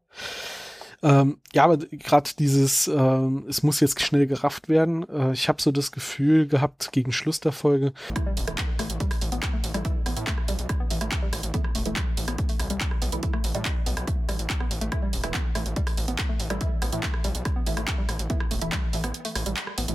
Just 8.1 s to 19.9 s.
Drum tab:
HH |x-oxx-oxxooxx-ox|x-oxx-oxx-oxx-ox|x-oxx-oxxooxx-ox|x-oxx-oxx-oxx-ox|
CP |----x-------x---|----x-------x---|----x-------x---|----x-------x---|
SD |r--r--r--r--r--r|--r--r--r--r--r-|-r--r--r--r--r--|-r--r--r--r--r--|
BD |o---o---o---o---|o---o---o---o---|o---o---o---o---|o---o---o---o---|

HH |x-oxx-oxxooxx-ox|x-oxx-oxx-oxx-ox|x-oxx-oxxooxx-ox|
CP |----x-------x---|----x-------x---|----x-------x---|
SD |r--r--r--r--r--r|--r--r--r--r--r-|-r--r--r--r--r--|
BD |o---o---o---o---|o---o---o---o---|o---o-----------|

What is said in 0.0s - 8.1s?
Ähm, ja, aber gerade dieses, ähm, es muss jetzt schnell gerafft werden. Äh, ich habe so das Gefühl gehabt gegen Schluss der Folge,